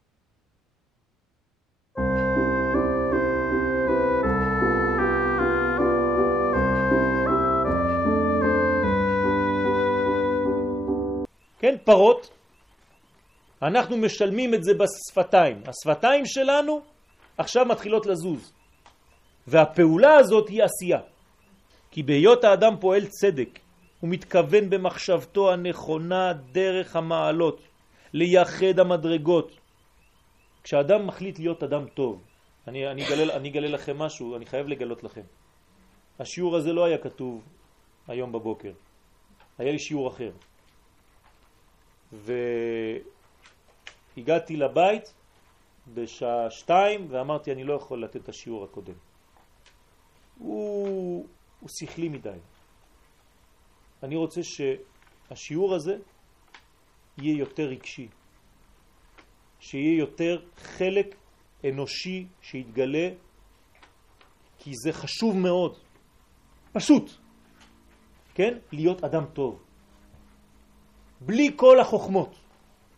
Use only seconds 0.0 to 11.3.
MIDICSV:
0, 0, Header, 1, 3, 480
1, 0, Start_track
1, 0, Key_signature, 0, "major"
1, 0, Tempo, 772201
1, 1226, Time_signature, 6, 3, 24, 8
1, 1707, Tempo, 745342
1, 3147, Tempo, 803213
1, 3627, Tempo, 752823
1, 5067, Tempo, 803213
1, 6984, End_track
2, 0, Start_track
2, 0, Title_t, "Oboe"
2, 0, Program_c, 0, 68
2, 1223, Note_on_c, 0, 72, 50
2, 1707, Note_on_c, 0, 74, 49
2, 1717, Note_off_c, 0, 72, 0
2, 1950, Note_on_c, 0, 72, 53
2, 1960, Note_off_c, 0, 74, 0
2, 2436, Note_on_c, 0, 71, 59
2, 2446, Note_off_c, 0, 72, 0
2, 2657, Note_off_c, 0, 71, 0
2, 2661, Note_on_c, 0, 69, 59
2, 3148, Note_on_c, 0, 67, 54
2, 3157, Note_off_c, 0, 69, 0
2, 3388, Note_on_c, 0, 65, 55
2, 3397, Note_off_c, 0, 67, 0
2, 3625, Note_on_c, 0, 74, 53
2, 3634, Note_off_c, 0, 65, 0
2, 4107, Note_on_c, 0, 72, 64
2, 4116, Note_off_c, 0, 74, 0
2, 4572, Note_on_c, 0, 76, 55
2, 4581, Note_off_c, 0, 72, 0
2, 4809, Note_off_c, 0, 76, 0
2, 4813, Note_on_c, 0, 74, 61
2, 5291, Note_on_c, 0, 72, 58
2, 5300, Note_off_c, 0, 74, 0
2, 5538, Note_on_c, 0, 71, 51
2, 5547, Note_off_c, 0, 72, 0
2, 6748, Note_off_c, 0, 71, 0
2, 6984, End_track
3, 0, Start_track
3, 0, Title_t, "Grand piano"
3, 0, Program_c, 1, 0
3, 1226, Note_on_c, 1, 36, 38
3, 1329, Control_c, 1, 64, 127
3, 1460, Note_off_c, 1, 36, 0
3, 1466, Note_on_c, 1, 60, 25
3, 1467, Note_on_c, 1, 64, 24
3, 1473, Note_on_c, 1, 67, 30
3, 1682, Note_off_c, 1, 60, 0
3, 1683, Note_off_c, 1, 64, 0
3, 1686, Note_off_c, 1, 67, 0
3, 1704, Note_on_c, 1, 60, 30
3, 1704, Note_on_c, 1, 64, 29
3, 1704, Note_on_c, 1, 67, 34
3, 1925, Note_off_c, 1, 60, 0
3, 1925, Note_off_c, 1, 64, 0
3, 1925, Note_off_c, 1, 67, 0
3, 1947, Note_on_c, 1, 60, 26
3, 1948, Note_on_c, 1, 64, 24
3, 1953, Note_on_c, 1, 67, 29
3, 2167, Note_off_c, 1, 60, 0
3, 2167, Note_off_c, 1, 64, 0
3, 2170, Note_off_c, 1, 67, 0
3, 2198, Note_on_c, 1, 60, 30
3, 2200, Note_on_c, 1, 64, 30
3, 2205, Note_on_c, 1, 67, 33
3, 2411, Note_off_c, 1, 60, 0
3, 2412, Note_off_c, 1, 64, 0
3, 2415, Note_off_c, 1, 67, 0
3, 2434, Note_on_c, 1, 60, 29
3, 2436, Note_on_c, 1, 64, 28
3, 2440, Note_on_c, 1, 67, 32
3, 2645, Note_off_c, 1, 60, 0
3, 2646, Note_off_c, 1, 64, 0
3, 2648, Note_off_c, 1, 67, 0
3, 2668, Note_on_c, 1, 36, 42
3, 2680, Control_c, 1, 64, 0
3, 2767, Control_c, 1, 64, 127
3, 2896, Note_off_c, 1, 36, 0
3, 2908, Note_on_c, 1, 59, 28
3, 2911, Note_on_c, 1, 65, 29
3, 2913, Note_on_c, 1, 67, 34
3, 3126, Note_off_c, 1, 59, 0
3, 3128, Note_off_c, 1, 65, 0
3, 3129, Note_off_c, 1, 67, 0
3, 3152, Note_on_c, 1, 59, 36
3, 3154, Note_on_c, 1, 65, 34
3, 3157, Note_on_c, 1, 67, 38
3, 3367, Note_off_c, 1, 59, 0
3, 3368, Note_off_c, 1, 65, 0
3, 3370, Note_off_c, 1, 67, 0
3, 3398, Note_on_c, 1, 59, 31
3, 3401, Note_on_c, 1, 65, 30
3, 3403, Note_on_c, 1, 67, 33
3, 3609, Note_off_c, 1, 59, 0
3, 3610, Note_off_c, 1, 65, 0
3, 3611, Note_off_c, 1, 67, 0
3, 3636, Note_on_c, 1, 65, 36
3, 3637, Note_on_c, 1, 59, 34
3, 3641, Note_on_c, 1, 67, 38
3, 3850, Note_off_c, 1, 59, 0
3, 3850, Note_off_c, 1, 65, 0
3, 3852, Note_off_c, 1, 67, 0
3, 3872, Note_on_c, 1, 59, 33
3, 3874, Note_on_c, 1, 65, 35
3, 3877, Note_on_c, 1, 67, 40
3, 4082, Note_off_c, 1, 59, 0
3, 4083, Note_off_c, 1, 65, 0
3, 4085, Note_off_c, 1, 67, 0
3, 4113, Control_c, 1, 64, 0
3, 4114, Note_on_c, 1, 36, 42
3, 4227, Control_c, 1, 64, 127
3, 4337, Note_off_c, 1, 36, 0
3, 4340, Note_on_c, 1, 60, 30
3, 4344, Note_on_c, 1, 64, 33
3, 4346, Note_on_c, 1, 67, 32
3, 4556, Note_off_c, 1, 60, 0
3, 4558, Note_off_c, 1, 64, 0
3, 4559, Note_off_c, 1, 67, 0
3, 4590, Note_on_c, 1, 60, 34
3, 4592, Note_on_c, 1, 64, 33
3, 4592, Note_on_c, 1, 67, 35
3, 4803, Note_off_c, 1, 60, 0
3, 4804, Note_off_c, 1, 67, 0
3, 4805, Note_off_c, 1, 64, 0
3, 4830, Note_on_c, 1, 41, 37
3, 4835, Control_c, 1, 64, 0
3, 4946, Control_c, 1, 64, 127
3, 5064, Note_off_c, 1, 41, 0
3, 5071, Note_on_c, 1, 57, 31
3, 5071, Note_on_c, 1, 62, 30
3, 5075, Note_on_c, 1, 69, 36
3, 5279, Note_off_c, 1, 57, 0
3, 5279, Note_off_c, 1, 62, 0
3, 5282, Note_off_c, 1, 69, 0
3, 5300, Note_on_c, 1, 57, 28
3, 5303, Note_on_c, 1, 62, 29
3, 5306, Note_on_c, 1, 69, 32
3, 5514, Note_off_c, 1, 57, 0
3, 5515, Note_off_c, 1, 62, 0
3, 5517, Note_off_c, 1, 69, 0
3, 5537, Note_on_c, 1, 43, 31
3, 5547, Control_c, 1, 64, 0
3, 5674, Control_c, 1, 64, 127
3, 5771, Note_off_c, 1, 43, 0
3, 5778, Note_on_c, 1, 59, 23
3, 5782, Note_on_c, 1, 62, 26
3, 5783, Note_on_c, 1, 67, 24
3, 5997, Note_off_c, 1, 59, 0
3, 5999, Note_off_c, 1, 62, 0
3, 6000, Note_off_c, 1, 67, 0
3, 6022, Note_on_c, 1, 59, 28
3, 6024, Note_on_c, 1, 62, 28
3, 6025, Note_on_c, 1, 67, 31
3, 6241, Note_off_c, 1, 59, 0
3, 6242, Note_off_c, 1, 62, 0
3, 6243, Note_off_c, 1, 67, 0
3, 6265, Note_on_c, 1, 59, 23
3, 6269, Note_on_c, 1, 62, 22
3, 6270, Note_on_c, 1, 67, 24
3, 6482, Note_off_c, 1, 59, 0
3, 6484, Note_off_c, 1, 62, 0
3, 6485, Note_off_c, 1, 67, 0
3, 6503, Note_on_c, 1, 59, 29
3, 6506, Note_on_c, 1, 62, 27
3, 6506, Note_on_c, 1, 67, 28
3, 6722, Note_off_c, 1, 59, 0
3, 6724, Note_off_c, 1, 62, 0
3, 6724, Note_off_c, 1, 67, 0
3, 6758, Note_on_c, 1, 59, 26
3, 6759, Note_on_c, 1, 62, 27
3, 6760, Note_on_c, 1, 67, 28
3, 6968, Note_off_c, 1, 59, 0
3, 6969, Note_off_c, 1, 62, 0
3, 6969, Note_off_c, 1, 67, 0
3, 6984, End_track
0, 0, End_of_file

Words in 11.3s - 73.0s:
כן, פרות, אנחנו משלמים את זה בשפתיים. השפתיים שלנו עכשיו מתחילות לזוז. והפעולה הזאת היא עשייה. כי בהיות האדם פועל צדק, הוא מתכוון במחשבתו הנכונה דרך המעלות, לייחד המדרגות. כשאדם מחליט להיות אדם טוב, אני, אני, אגלה, אני אגלה לכם משהו, אני חייב לגלות לכם. השיעור הזה לא היה כתוב היום בבוקר, היה לי שיעור אחר. והגעתי לבית בשעה שתיים ואמרתי אני לא יכול לתת את השיעור הקודם. הוא, הוא שכלי מדי. אני רוצה שהשיעור הזה יהיה יותר רגשי, שיהיה יותר חלק אנושי שיתגלה, כי זה חשוב מאוד, פשוט, כן? להיות אדם טוב. בלי כל החוכמות,